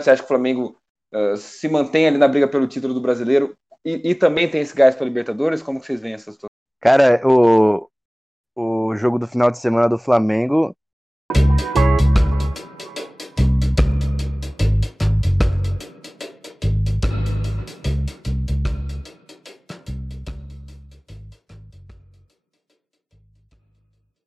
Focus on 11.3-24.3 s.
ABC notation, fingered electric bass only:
X:1
M:4/4
L:1/16
Q:"Swing 16ths" 1/4=74
K:F#dor
V:1 name="Fingered electric bass" clef=bass
C,, z ^B,,, C,,3 z4 B,,,2 C,,4 | G,,, z G,,, F,,,3 z4 G,,,2 G,,,3 z | C,, z ^B,,, C,,3 z4 B,,,2 C,,4 | G,,, z G,,, F,,,3 z4 G,,,2 G,,,3 z |]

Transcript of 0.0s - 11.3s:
Você acha que o Flamengo uh, se mantém ali na briga pelo título do Brasileiro e, e também tem esse gás para Libertadores? Como que vocês veem essa situação? Cara, o, o jogo do final de semana do Flamengo